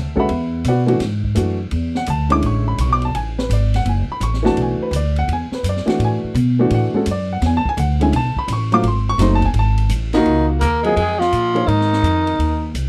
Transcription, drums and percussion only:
0.17 kick soft
0.29 ride medium
0.64 hi-hat pedal medium
0.64 ride medium
0.88 ride soft
1.00 snare soft
1.00 ride medium
1.24 kick medium
1.35 hi-hat pedal medium
1.35 ride medium
1.71 ride medium
1.95 snare soft
2.06 hi-hat pedal medium
2.06 ride medium
2.30 ride medium
2.42 ride medium
2.78 hi-hat pedal medium
2.78 ride medium
3.02 ride soft
3.15 ride medium
3.39 snare medium
3.51 hi-hat pedal medium
3.51 ride medium
3.74 snare soft
3.74 ride medium
3.86 ride medium
4.21 hi-hat pedal medium
4.21 ride medium
4.34 snare soft
4.46 snare soft
4.57 ride medium
4.93 hi-hat pedal medium
4.93 ride medium
5.16 ride soft
5.29 ride medium
5.52 snare soft
5.64 hi-hat pedal medium
5.64 ride medium
5.77 snare soft
5.88 snare soft
5.88 ride soft
6.00 ride medium
6.35 hi-hat pedal medium
6.35 ride medium
6.70 ride medium
7.06 hi-hat pedal medium
7.06 ride medium
7.42 snare soft
7.42 ride medium
7.65 kick medium
7.78 hi-hat pedal medium
7.78 ride medium
8.01 ride medium
8.13 ride medium
8.36 kick soft
8.48 hi-hat pedal medium
8.48 ride medium
8.72 ride soft
8.83 ride medium
9.19 snare soft
9.19 hi-hat pedal medium
9.19 ride medium
9.42 kick medium
9.42 ride soft
9.54 ride medium
9.78 ride medium
9.89 hi-hat pedal medium
9.89 ride medium
10.13 snare soft
10.13 ride soft
10.26 ride medium
10.61 hi-hat pedal medium
10.61 ride medium
10.84 ride soft
10.97 ride medium
11.21 snare soft
11.33 hi-hat pedal soft
11.33 ride medium
11.56 ride soft
11.68 ride medium
11.81 snare soft
11.93 snare soft
12.04 hi-hat pedal medium
12.04 ride medium
12.27 ride soft
12.40 ride medium
12.75 hi-hat pedal medium
12.75 ride medium

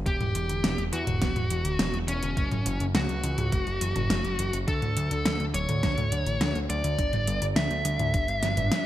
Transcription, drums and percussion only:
0.06 kick loud
0.06 closed hi-hat soft
0.21 closed hi-hat soft
0.21 mid tom medium
0.35 closed hi-hat medium
0.49 closed hi-hat soft
0.64 snare loud
0.64 closed hi-hat soft
0.78 closed hi-hat soft
0.93 closed hi-hat medium
1.07 closed hi-hat soft
1.07 mid tom medium
1.22 kick loud
1.22 snare medium
1.22 closed hi-hat soft
1.36 closed hi-hat soft
1.36 mid tom medium
1.50 closed hi-hat medium
1.65 closed hi-hat soft
1.79 snare loud
1.79 closed hi-hat soft
1.94 closed hi-hat soft
2.08 closed hi-hat medium
2.23 closed hi-hat soft
2.37 kick loud
2.37 closed hi-hat soft
2.51 closed hi-hat soft
2.51 mid tom medium
2.66 closed hi-hat medium
2.80 closed hi-hat soft
2.95 snare loud
2.95 closed hi-hat soft
3.09 closed hi-hat soft
3.24 closed hi-hat medium
3.38 closed hi-hat soft
3.38 mid tom medium
3.52 kick loud
3.52 closed hi-hat soft
3.67 closed hi-hat soft
3.81 closed hi-hat medium
3.96 closed hi-hat soft
3.96 mid tom medium
4.10 snare loud
4.10 closed hi-hat soft
4.25 closed hi-hat soft
4.39 closed hi-hat medium
4.53 closed hi-hat soft
4.68 kick loud
4.68 closed hi-hat medium
4.82 closed hi-hat soft
4.82 mid tom medium
4.97 closed hi-hat medium
5.11 closed hi-hat medium
5.26 snare loud
5.26 closed hi-hat medium
5.40 closed hi-hat soft
5.54 closed hi-hat medium
5.69 closed hi-hat soft
5.69 mid tom medium
5.83 kick loud
5.83 snare medium
5.83 closed hi-hat soft
5.98 closed hi-hat soft
5.98 mid tom medium
6.12 closed hi-hat medium
6.27 closed hi-hat soft
6.41 snare loud
6.41 closed hi-hat medium
6.55 closed hi-hat soft
6.70 closed hi-hat medium
6.84 closed hi-hat medium
6.99 kick loud
6.99 closed hi-hat medium
7.13 closed hi-hat soft
7.13 mid tom loud
7.27 closed hi-hat medium
7.42 closed hi-hat medium
7.56 snare loud
7.56 closed hi-hat medium
7.71 closed hi-hat soft
7.85 closed hi-hat medium
7.99 closed hi-hat soft
7.99 mid tom medium
8.14 kick loud
8.14 closed hi-hat medium
8.28 closed hi-hat soft
8.43 snare medium
8.43 closed hi-hat medium
8.57 closed hi-hat soft
8.57 mid tom medium
8.72 snare loud
8.72 closed hi-hat medium

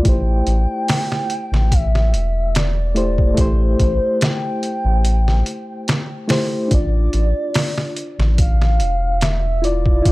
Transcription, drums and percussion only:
0.05 kick loud
0.05 closed hi-hat medium
0.47 closed hi-hat medium
0.88 snare loud
0.88 open hi-hat medium
1.12 snare soft
1.30 closed hi-hat medium
1.54 snare soft
1.72 kick loud
1.72 closed hi-hat medium
1.95 snare soft
2.14 closed hi-hat medium
2.55 snare loud
2.55 closed hi-hat medium
2.96 closed hi-hat medium
3.18 kick medium
3.37 kick loud
3.37 closed hi-hat medium
3.79 kick medium
3.79 closed hi-hat medium
4.21 snare loud
4.21 closed hi-hat medium
4.63 closed hi-hat medium
5.05 closed hi-hat medium
5.28 snare soft
5.46 closed hi-hat medium
5.88 snare loud
5.88 closed hi-hat medium
6.29 snare loud
6.29 open hi-hat medium
6.71 kick loud
6.71 closed hi-hat medium
7.13 closed hi-hat medium
7.54 snare loud
7.54 open hi-hat medium
7.78 snare medium
7.96 closed hi-hat medium
8.20 snare soft
8.38 kick loud
8.38 closed hi-hat medium
8.62 snare soft
8.80 closed hi-hat medium
9.21 snare loud
9.21 closed hi-hat medium
9.64 closed hi-hat medium
9.86 kick medium
10.05 kick loud
10.05 closed hi-hat medium

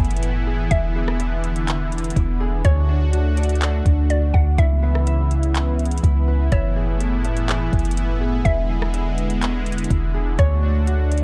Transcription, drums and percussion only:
0.05 closed hi-hat medium
0.11 closed hi-hat medium
0.17 closed hi-hat medium
0.23 closed hi-hat medium
0.71 kick loud
0.71 closed hi-hat medium
1.08 cross-stick loud
1.20 closed hi-hat medium
1.44 closed hi-hat medium
1.56 closed hi-hat medium
1.68 clap loud
1.68 closed hi-hat medium
1.92 closed hi-hat soft
1.98 closed hi-hat medium
2.04 closed hi-hat medium
2.10 closed hi-hat medium
2.16 kick loud
2.16 closed hi-hat medium
2.65 kick loud
2.65 closed hi-hat medium
3.13 closed hi-hat medium
3.37 closed hi-hat medium
3.43 closed hi-hat medium
3.49 closed hi-hat soft
3.55 closed hi-hat soft
3.62 clap loud
3.62 closed hi-hat medium
3.86 kick loud
3.86 closed hi-hat medium
4.10 closed hi-hat medium
4.34 kick medium
4.58 kick loud
4.58 closed hi-hat medium
4.95 cross-stick medium
5.07 closed hi-hat medium
5.31 closed hi-hat medium
5.43 closed hi-hat medium
5.55 clap loud
5.55 closed hi-hat medium
5.79 closed hi-hat soft
5.85 closed hi-hat medium
5.91 closed hi-hat medium
5.98 closed hi-hat medium
6.04 kick loud
6.04 closed hi-hat medium
6.52 kick loud
6.52 closed hi-hat medium
7.00 closed hi-hat medium
7.25 closed hi-hat medium
7.37 closed hi-hat medium
7.49 clap loud
7.49 closed hi-hat medium
7.73 kick medium
7.73 closed hi-hat soft
7.79 closed hi-hat medium
7.85 closed hi-hat medium
7.91 closed hi-hat medium
7.97 closed hi-hat medium
8.45 kick loud
8.45 closed hi-hat medium
8.82 cross-stick loud
8.94 closed hi-hat medium
9.18 closed hi-hat medium
9.30 closed hi-hat medium
9.42 clap loud
9.42 closed hi-hat medium
9.66 closed hi-hat soft
9.72 closed hi-hat medium
9.78 closed hi-hat medium
9.84 closed hi-hat medium
9.90 kick loud
9.90 closed hi-hat medium
10.39 kick loud
10.39 closed hi-hat medium
10.87 closed hi-hat medium
11.12 closed hi-hat medium
11.18 closed hi-hat medium

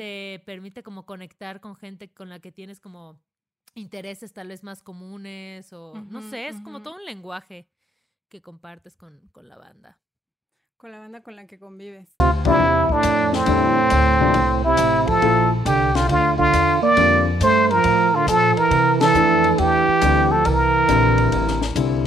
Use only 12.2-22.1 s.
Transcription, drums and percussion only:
12.45 kick medium
12.45 ride medium
12.89 kick medium
13.03 hi-hat pedal medium
13.03 ride medium
13.33 snare soft
13.46 ride medium
13.90 hi-hat pedal medium
13.90 ride medium
14.34 ride medium
14.77 hi-hat pedal medium
14.77 ride medium
15.07 kick soft
15.07 ride soft
15.22 ride medium
15.66 hi-hat pedal medium
15.66 ride medium
15.95 snare soft
15.95 ride soft
16.09 ride medium
16.39 kick soft
16.53 hi-hat pedal medium
16.53 ride medium
16.97 ride medium
17.41 hi-hat pedal medium
17.41 ride medium
17.71 ride soft
17.84 ride medium
18.28 hi-hat pedal medium
18.28 ride medium
18.57 ride soft
18.71 ride medium
19.01 snare medium
19.01 ride medium
19.14 hi-hat pedal soft
19.44 ride soft
19.58 ride medium
20.01 hi-hat pedal medium
20.01 ride medium
20.45 ride medium
20.89 hi-hat pedal medium
20.89 ride medium
21.18 ride soft
21.32 ride medium
21.48 snare soft
21.62 snare soft
21.76 hi-hat pedal medium
21.76 ride medium

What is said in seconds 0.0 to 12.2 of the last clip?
te permite como conectar con gente con la que tienes como intereses tal vez más comunes o no sé, es como todo un lenguaje que compartes con, con la banda. Con la banda con la que convives.